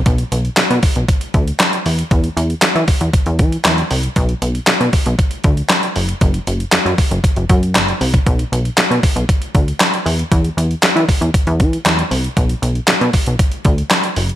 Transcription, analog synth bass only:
\new Staff \with { instrumentName = "Analog synth bass" } { \clef bass \time 4/4 \key b \dorian \tempo 4 = 117 b,,8 b,,8 b,16 b,16 r16 b,,16 r8 d,8 r8 e,8 | e,8 e,8 e16 e16 r16 e,16 r16 e,16 e8 e,8 c,8 | b,,8 b,,8 b,16 b,16 r16 b,,16 r8 d,8 r8 fis,,8 | fis,,8 fis,,8 fis,16 fis,16 r16 fis,,16 r16 fis,,16 fis,8 fis,,8 bis,,8 |
b,,8 b,,8 b,16 b,16 r16 b,,16 r8 d,8 r8 e,8 | e,8 e,8 e16 e16 r16 e,16 r16 e,16 e8 e,8 c,8 | b,,8 b,,8 b,16 b,16 r16 b,,16 r8 d,8 r8 fis,,8 | }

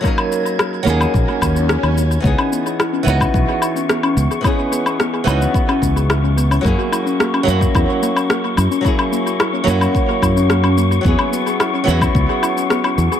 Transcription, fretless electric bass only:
\new Staff \with { instrumentName = "Fretless electric bass" } { \clef bass \time 4/4 \key cis \dorian \tempo 4 = 109 r4. dis,16 r16 ais,,16 r16 dis,8 r16 dis,8 r16 | cis,16 r4 r16 cis,16 r16 b,,16 r4 r16 cis,16 r16 | r4. cis,16 r8. cis,4~ cis,16 r16 | fis,16 r4 r16 fis,16 r16 e,16 r4 r16 fis,16 r16 |
r4. fis,16 r8. fis,4~ fis,16 r16 | e,16 r4 r16 e,16 r16 cis,16 r4 r16 e,16 r16 | }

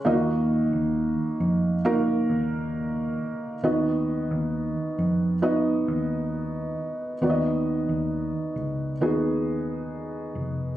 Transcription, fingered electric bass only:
\new Staff \with { instrumentName = "Fingered electric bass" } { \clef bass \time 4/4 \key ces \lydian \tempo 4 = 67 ees,8. ees,8 r16 f,4 ees,4 r8 | dis,8. dis,8 r16 f,4 dis,4 r8 | dis,8. dis,8 r16 des,8 dis,4. f,,8 | }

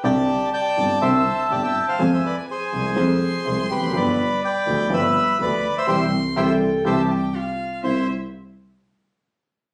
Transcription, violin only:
\new Staff \with { instrumentName = "Violin" } { \time 4/4 \key c \major \tempo 4 = 123 a''1 | aes''4 aes''4 c'''2 | b''4 b''2. | c'''4 g''4 a''8 g''8 f''4 |
e''8 r2. r8 | }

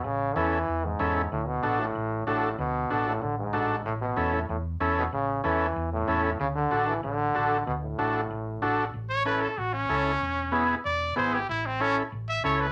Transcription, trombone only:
\new Staff \with { instrumentName = "Trombone" } { \clef bass \time 4/4 \key a \major \tempo 4 = 189 cis4 e4. gis,4. | a,8 b,4 a,4. a,4 | b,4. a,8 d8 gis,4. | a,8 b,4 a,8 a,8 r4 b,8 |
cis4 e4. a,4. | cis8 d4 e8 d2 | b,8 a,2. r8 | r1 |
r1 | r1 | }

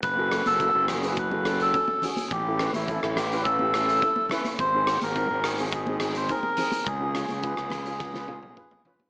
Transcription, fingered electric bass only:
\new Staff \with { instrumentName = "Fingered electric bass" } { \clef bass \time 4/4 \key a \major \tempo 4 = 105 fis,,8. fis,,8 fis,,2 r8. | a,,8. a,,8 a,,2 r8. | gis,,8. gis,,8 gis,,2 r8. | cis,8. cis,8 cis,2 r8. | }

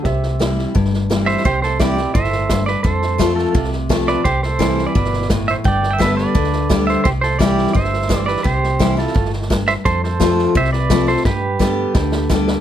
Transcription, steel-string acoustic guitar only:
\new Staff \with { instrumentName = "Steel-string acoustic guitar" } { \clef bass \time 4/4 \key c \major \tempo 4 = 171 << { r4 <e g c' e'>4 r4 <e g c' e'>4 | r4 <e g c' e'>8 c'8 r2 | r4 <f a c' f'>4 r4 <f a c' f'>4 | r4 <e g c' e'>4 r2 |
r4 <d g b g'>4 r4 <d g b g'>4 | r4 <e g c' e'>4 r4 <e g c' e'>4 | r4 <e g c' e'>8 <c' e'>8 r2 | r4 <f a c' f'>4 r4 <f a c' f'>8 <c' f'>8 |
r4 <d g b g'>4 r4 <d g b g'>4 | } \\ { c2 g,2 | c2 a,4 g,4 | f,2 c2 | c2 b,4 a,4 |
g,2 d2 | c2 g,2 | c2 a,4 g,4 | f,2 c2 |
g,2 d2 | } >> }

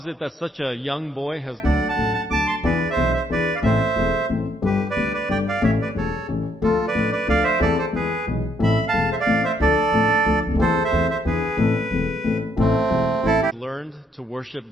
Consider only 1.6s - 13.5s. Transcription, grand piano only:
\new Staff \with { instrumentName = "Grand piano" } { \clef bass \time 3/4 \key a \minor \tempo 4 = 181 <d, d fis a d' a'>8 r8 <a,, a, fis a d' a'>8 r8 <d, d fis a d' a'>8 r8 | <e, e b d' gis'>8 r8 <b,, b, e b d' gis'>8 r8 <e, e b d' gis'>8 r8 | <a,, a, e a c' a'>8 r8 <e,, e, e a c' a'>8 r8 <a,, a, e a c' a'>8 r8 | <g,, g, d g b g'>8 r8 <d, d g b g'>8 r8 <g,, g, d g b g'>8 r8 |
<a,, a, e a cis' g'>8 r8 <e,, e, e a cis' g'>8 r8 <a,, a, e a cis' g'>8 r8 | <d, d f a d' a'>8 r8 <a,, a, f a d' a'>8 r8 <d, d f a d' a'>8 r8 | <e, e a c' a'>8 r8 <e, e gis b gis'>8 r8 <b,, b, e gis b gis'>8 r8 | <a,, a, e a c' a'>8 r8 <e,, e, e a c' a'>8 r8 <a,, a, e a c' a'>8 r8 |
<d, d f a d' a'>8 r8 <a,, a, f a d' a'>8 r8 <d, d f a d' a'>8 r32 cis,32 d,32 dis,32 | <e, e a c' a'>8 r8 <e, e a c' a'>8 r8 <e, e b d' gis'>8 r8 | <a,, a, e a c' a'>8 r8 <e,, e, e a c' a'>8 r8 <a,, a, e a c' a'>8 r8 | <a,, a, e a c' a'>8 r8 <e,, e, e a c' a'>8 r8 <a,, a, e a c' a'>8 r8 | }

